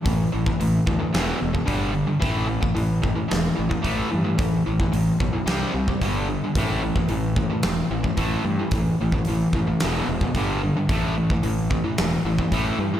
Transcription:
<<
  \new Staff \with { instrumentName = "Distorted electric guitar" } { \clef bass \time 4/4 \key a \minor \tempo 4 = 111 <a, e>8 <a, e>16 <a, e>16 <a, e>8 <a, e>16 <a, e>16 <e, b, e>8 <e, b,>16 <e, b,>16 <g, d g>8 <g, d>16 <g, d>16 | <a, e a>8 <a, e>16 <a, e>16 <a, e>8 <a, e>16 <a, e>16 <a, e>8 <a, e>16 <a, e>16 <a, e a>8 <a, e>16 <a, e>16 | <a, e>8 <a, e>16 <a, e>16 <a, e>8 <a, e>16 <a, e>16 <c g c'>8 <c g>16 <c g>16 <g, d g>8 <g, d>16 <g, d>16 | <a, e a>8 <a, e>16 <a, e>16 <a, e>8 <a, e>16 <a, e>16 <a, e>8 <a, e>16 <a, e>16 <a, e a>8 <a, e>16 <a, e>16 |
<a, e>8 <a, e>16 <a, e>16 <a, e>8 <a, e>16 <a, e>16 <e, b, e>8 <e, b,>16 <e, b,>16 <g, d g>8 <g, d>16 <g, d>16 | <a, e a>8 <a, e>16 <a, e>16 <a, e>8 <a, e>16 <a, e>16 <a, e>8 <a, e>16 <a, e>16 <a, e a>8 <a, e>16 <a, e>16 | }
  \new Staff \with { instrumentName = "Fingered electric bass" } { \clef bass \time 4/4 \key a \minor a,,8 a,,8 a,,8 d,8 e,,8 e,,8 g,,4 | a,,4 a,,4 e,,8 a,,8 a,,8 g,8 | a,,8 a,,8 a,,8 b,,8 c,8 c,8 g,,4 | a,,4 a,,4 e,,8 a,,8 a,,8 g,8 |
a,,8 a,,8 a,,8 a,,8 e,,8 e,,8 g,,4 | a,,4 a,,4 e,,8 a,,8 a,,8 g,8 | }
  \new DrumStaff \with { instrumentName = "Drums" } \drummode { \time 4/4 <hho bd>8. bd16 hho8 bd8 <hho sn>8. bd16 <hho bd>4 | <hho bd>8. bd16 hho8 bd8 <hho sn>8. bd16 <hho bd>4 | <hho bd>8. bd16 hho8 bd8 <hho sn>8. bd16 <hho bd>4 | <hho bd>8. bd16 hho8 bd8 <hho sn>8. bd16 <hho bd>4 |
<hho bd>8. bd16 hho8 bd8 <hho sn>8. bd16 <hho bd>4 | <hho bd>8. bd16 hho8 bd8 <hho sn>8. bd16 <hho bd>4 | }
>>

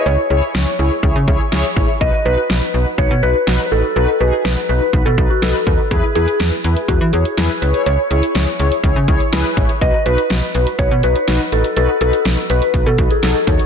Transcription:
<<
  \new Staff \with { instrumentName = "Synth bell" } { \time 4/4 \key b \mixolydian \tempo 4 = 123 cis''4. r2 r8 | dis''8 b'4. cis''8 b'8.~ b'32 b'32 a'8 | a'8 b'8 b'8 b'8. a'8 fis'16 a'8. r16 | gis'8 gis'4. fis'8 gis'4 b'8 |
cis''4. r2 r8 | dis''8 b'4. cis''8 b'4 a'8 | a'8 a'4 b'8. a'8 gis'16 a'8. r16 | }
  \new Staff \with { instrumentName = "Analog polysynth" } { \time 4/4 \key b \mixolydian <e' gis' cis''>8 <e' gis' cis''>16 r16 <e' gis' cis''>16 r16 <e' gis' cis''>16 r16 <e' gis' cis''>16 r16 <e' gis' cis''>16 r16 <e' gis' cis''>16 r16 <e' gis' cis''>16 r16 | <dis' fis' b'>16 r16 <dis' fis' b'>16 r16 <dis' fis' b'>16 r16 <dis' fis' b'>16 r16 <dis' fis' b'>16 r16 <dis' fis' b'>16 r16 <dis' fis' b'>16 r16 <dis' fis' b'>16 r16 | <dis' fis' b'>16 r16 <dis' fis' gis'>16 r16 <dis' fis' b'>16 r16 <dis' fis' b'>16 r16 <dis' fis' b'>16 r16 <dis' fis' b'>16 r16 <dis' fis' b'>16 r16 <dis' fis' b'>16 r16 | <e' gis' b'>16 r16 <e' gis' b'>16 r16 <e' gis' b'>16 r16 <e' gis' b'>16 r16 <e' gis' b'>16 r16 <e' gis' cis''>16 r16 <e' gis' b'>16 r16 <e' gis' cis''>8~ |
<e' gis' cis''>8 <e' gis' cis''>16 r16 <e' gis' cis''>16 r16 <e' gis' cis''>16 r16 <e' gis' cis''>16 r16 <e' gis' cis''>16 r16 <e' gis' b'>16 r16 <e' gis' cis''>16 r16 | <dis' fis' b'>16 r16 <dis' fis' b'>16 r16 <dis' fis' b'>16 r16 <dis' fis' b'>16 r16 <dis' fis' b'>16 r16 <dis' fis' b'>16 r16 <dis' fis' b'>16 r16 <dis' fis' b'>16 r16 | <dis' fis' b'>16 r16 <dis' fis' b'>16 r16 <dis' fis' b'>16 r16 <dis' fis' b'>16 r16 <dis' fis' b'>16 r16 <dis' fis' b'>16 r16 <dis' fis' a'>16 r16 <dis' fis' cis''>16 r16 | }
  \new Staff \with { instrumentName = "FM bass" } { \clef bass \time 4/4 \key b \mixolydian cis,16 r16 cis,16 r16 cis,16 r16 cis,16 r16 cis,16 cis16 cis,16 r16 cis,16 r16 a,,16 r16 | b,,16 r16 b,,16 r16 b,,16 r16 b,,16 r16 b,,16 b,16 b,,16 r16 b,,16 r16 a,,16 r16 | b,,16 r16 b,,16 r16 b,,16 r16 b,,16 r16 b,,16 b,16 b,,16 r16 b,,16 r16 dis,16 r16 | e,16 r16 e,16 r16 e,16 r16 e,16 r16 e,16 e16 e,16 r16 e,16 r16 cis,16 r16 |
cis,16 r16 cis,16 r16 cis,16 r16 cis,16 r16 cis,16 cis16 cis,16 r16 cis,16 r16 a,,16 r16 | b,,16 r16 b,,16 r16 b,,16 r16 b,,16 r16 b,,16 b,16 b,,16 r16 b,,16 r16 a,,16 r16 | b,,16 r16 b,,16 r16 b,,16 r16 b,,16 r16 b,,16 b,16 b,,16 r16 b,,16 r16 dis,16 r16 | }
  \new DrumStaff \with { instrumentName = "Drums" } \drummode { \time 4/4 r4 sn4 bd8 bd8 sn8 bd8 | bd4 sn4 bd4 sn4 | r4 sn4 bd8 bd8 sn8 bd8 | <hh bd>8 hh16 hh16 <hh sn>8 hh16 hh16 <hh bd>8 hh16 hh16 <hh sn>8 hh16 hh16 |
hh8 hh16 hh16 <hh sn>8 hh16 hh16 <hh bd>8 <hh bd>16 hh16 <hh sn>8 <hh bd>16 hh16 | <hh bd>8 hh16 hh16 <hh sn>8 hh16 hh16 <hh bd>8 hh16 hh16 <hh sn>8 hh16 hh16 | hh8 hh16 hh16 <hh sn>8 hh16 hh16 <hh bd>8 <hh bd>16 hh16 <hh sn>8 <hh bd>16 hh16 | }
>>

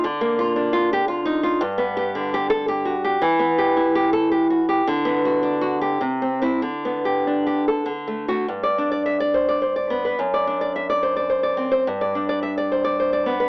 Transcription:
\new Staff \with { instrumentName = "Nylon-string guitar" } { \time 3/4 \key bes \major \tempo 4 = 107 << { r4 \tuplet 3/2 { r4 g'8 } r4 | \key g \major r4 \tuplet 3/2 { r4 a'8 } r4 | r4 \tuplet 3/2 { r4 a'8 } r4 | r4 \tuplet 3/2 { r4 g'8 r4 e'8 } |
r4 \tuplet 3/2 { r4 a'8 r4 fis'8 } | r4 e''16 r4. r16 | r4 e''16 r4. r16 | r4 e''16 r4. r16 | } \\ { \tuplet 3/2 { d8 bes8 f'8 d'8 f'4 f'8 ees'8 f'8 } | \tuplet 3/2 { g,8 b8 g'8 d8 g'4 g'8 fis'8 g'8 } | \tuplet 3/2 { e8 b8 g'8 e'8 g'4 g'8 fis'8 g'8 } | \tuplet 3/2 { d8 b8 fis'8 d'8 fis'4 c8 c'8 c'8 } |
\tuplet 3/2 { d8 b8 g'8 d'8 g'4 d8 a8 a8 } | g,16 d''16 d'16 d''8 d''16 c''16 d''16 c''16 d''16 b16 b'16 | fis,16 d''16 d'16 d''8 d''16 c''16 d''16 c''16 d''16 c'16 c''16 | g,16 d''16 d'16 d''8 d''16 c''16 d''16 c''16 d''16 b16 b'16 | } >> }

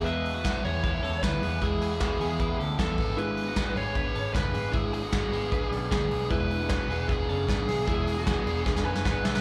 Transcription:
<<
  \new Staff \with { instrumentName = "Lead electric guitar" } { \time 4/4 \key e \mixolydian \tempo 4 = 153 b'4. cis''4. b'4 | gis'8 gis'2 r8 a'4 | b'4. cis''4. b'4 | gis'8 gis'2 r8 gis'4 |
b'4 b'4 gis'2~ | gis'2~ gis'8 b'4. | }
  \new Staff \with { instrumentName = "Synth keys" } { \time 4/4 \key e \mixolydian << { r1 | r1 | r1 | r1 |
r1 | r2 r8 gis''8 fis''8 e''8 | } \\ { r1 | r1 | <b d' gis'>1~ | <b d' gis'>2~ <b d' gis'>8 <b d' gis'>4. |
<d' e' gis'>1~ | <d' e' gis'>1 | } >> }
  \new Staff \with { instrumentName = "Clean electric guitar" } { \time 4/4 \key e \mixolydian <gis e'>8. <a fis'>16 <b fis'>8 <b gis'>8 <e' b'>8 <cis' a'>8 <e' b'>8 <b gis'>8 | <gis e'>8. <a fis'>16 <b fis'>8 <b gis'>8 <e' b'>8 <cis' a'>8 <b gis''>4 | <gis e'>8. <a fis'>16 <b fis'>8 <b gis'>8 <d' b'>8 <cis' a'>8 <d' b'>8 <b gis'>8 | <gis e'>8. <a fis'>16 <b fis'>8 <b gis'>8 <d' b'>8 <cis' a'>8 <b gis'>4 |
<gis e'>8. <a fis'>16 <b fis'>8 <b gis'>8 <d' b'>8 <cis' a'>8 <d' b'>8 <b gis'>8 | <gis e'>8. <a fis'>16 <b fis'>8 <b gis'>8 <d' b'>8 <cis' a'>8 <b gis'>4 | }
  \new Staff \with { instrumentName = "Overdriven electric guitar" } { \time 4/4 \key e \mixolydian <e gis b e'>4 <e gis b e'>8 <e gis b e'>8. <gis b e'>8. <e gis b e'>4 | <e gis b e'>4 <e gis b e'>8 <e gis b e'>8. <gis b e'>8. <e gis b e'>8 <gis d' gis' b'>8~ | <gis d' gis' b'>4 <gis d' gis' b'>8 <gis d' gis' b'>8. <d' gis' b'>8. <gis d' gis' b'>4 | <gis d' gis' b'>4 <gis d' gis' b'>8 <gis d' gis' b'>8. <d' gis' b'>8. <gis d' gis' b'>4 |
<e b d' gis'>4 <e b d' gis'>8 <e b d' gis'>8. <b d' gis'>8. <e b d' gis'>4 | <e b d' gis'>4 <e b d' gis'>8 <e b d' gis'>8. <b d' gis'>8. <e b d' gis'>4 | }
  \new Staff \with { instrumentName = "Picked electric bass" } { \clef bass \time 4/4 \key e \mixolydian e,4~ e,16 r16 e,4 e,8 d,8 e,8 | e,4. e,4 d,8 e,8 gis,,8~ | gis,,4~ gis,,16 r16 gis,,4 gis,,8 fis,,8 gis,,8 | gis,,4 gis,8 gis,,4 b,,8 d,8 b,,8 |
e,,4~ e,,16 r16 e,,4 fis,,8 gis,,8 b,,8 | e,,4~ e,,16 r16 e,,4 fis,,8 gis,,8 b,,8 | }
  \new DrumStaff \with { instrumentName = "Drums" } \drummode { \time 4/4 hh8 hho8 <hh bd sn>8 hho8 <hh bd>8 hho8 <bd sn>8 hho8 | <hh bd>8 hho8 <hh bd sn>8 hho8 <hh bd>8 hho8 <hh bd sn>8 <hho bd>8 | hh8 hho8 <hh bd sn>8 hho8 <hh bd>8 hho8 <hh bd sn>8 hho8 | <hh bd>8 hho8 <hh bd sn>8 hho8 <hh bd>8 hho8 <bd sn>8 hho8 |
<hh bd>8 hho8 <hh bd sn>8 hho8 <hh bd>8 hho8 <hh bd sn>8 hho8 | <hh bd>8 hho8 <hh bd sn>8 hho8 <bd sn>16 sn8 sn16 <bd sn>8 sn16 sn16 | }
>>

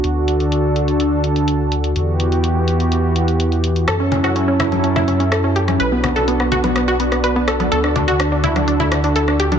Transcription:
<<
  \new Staff \with { instrumentName = "Analog synth pad" } { \time 4/4 \key d \major \tempo 4 = 125 << { <d d' fis' a'>1 | <e b g'>1 | <fis cis' a'>1 | <b fis'>1 |
<d a'>1 | } \\ { r1 | fis'1 | e'1 | d'1~ |
d'1 | } >> }
  \new Staff \with { instrumentName = "Synth pluck" } { \time 4/4 \key d \major r1 | r1 | a'16 cis'16 cis'16 fis'16 cis'16 cis'16 e'16 cis'16 cis'16 e'16 cis'16 cis'16 a'16 cis'16 g'16 cis'16 | b'16 b16 b16 a'16 b16 b16 fis'16 b16 b16 fis'16 b16 b16 b'16 b16 a'16 b16 |
a'16 d'16 d'16 fis'16 d'16 d'16 e'16 d'16 d'16 e'16 d'16 d'16 a'16 d'16 g'16 d'16 | }
  \new Staff \with { instrumentName = "Analog synth bass" } { \clef bass \time 4/4 \key d \major d,1 | e,1 | fis,1 | b,,1 |
d,1 | }
  \new DrumStaff \with { instrumentName = "Drums" } \drummode { \time 4/4 hh8 hh16 hh16 hh8 hh16 hh16 hh8 hh16 hh16 hh8 hh16 hh16 | hh8 hh16 hh16 hh8 hh16 hh16 hh8 hh16 hh16 hh16 hh16 hh16 hh16 | <hh ss>8 <cgl hh>16 <hh ss>16 hh8 <cgl hh ss>16 <cgho hh>16 hh16 <cgl ss>16 hh16 hh16 <hh ss>8 hh16 <cgho hh ss>16 | hh8 <cgl hh ss>16 hh16 hh16 ss16 <cgl hh>16 <cgho hh>16 <hh ss>8 hh16 <hh ss>16 hh8 <hh ss>16 <cgho hh>16 |
hh16 ss16 <cgl hh>16 hh16 <hh ss>8 <cgl hh>16 <cgho hh ss>16 hh16 cgl16 <hh ss>16 hh16 hh16 ss16 hh16 <cgho hh>16 | }
>>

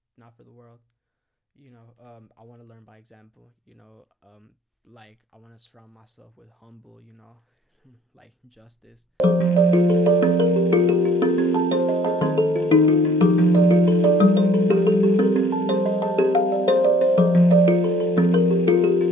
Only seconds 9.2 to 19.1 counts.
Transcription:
<<
  \new Staff \with { instrumentName = "Kalimba" } { \time 12/8 \key f \mixolydian \tempo 4. = 121 << { r4 d''8 f'4 a'4. g'4. r8 | a'4 a''8 c''4 ees''4. f'4. r8 | g'4 d''8 f'4 a'4. a'4. r8 | bes'4 a''8 c''4 ees''4. d''4. r8 |
ees''4 d''8 f'4 a'4. g'4. r8 | } \\ { c''8 f4 r8 a'4 f4 r8 f'4 f'8~ | f'8 c'4 r8 ees''4 c'8 r4 ees4 ees'8~ | ees'8 f4 r8 a'4 f8 r4 g4 g'8~ | g'8 c'4 r8 ees''4 c'4 r8 c''4 c''8~ |
c''8 f4 r8 a'4 f4 r8 f'4 f'8 | } >> }
  \new Staff \with { instrumentName = "Kalimba" } { \time 12/8 \key f \mixolydian << { d''8 r8 d''4. d''4 bes'4. g'4~ | g'8 r8 a''4. a''4 a'4. f'4~ | f'8 r8 d''8 f'4 d''4 c''4. a'4~ | a'8 r4 c''4 a''4 f''4. d''4~ |
d''8 r8 d''4. r4 bes'4. g'4 | } \\ { f4 r8 f'4 r8 c'4 r8 f'4 r8 | c'4 r8 c''4 r8 ees4 r8 ees'4 r8 | f4 r2 g4 r8 g'4 r8 | c'4 r2 g'4 r8 c''4 r8 |
f4 r8 f'4 r8 c'4 r8 f'4 r8 | } >> }
>>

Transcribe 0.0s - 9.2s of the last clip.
not for the world. You know, um, I want to learn by example. You know, um, like I want to surround myself with humble. You know, like justice.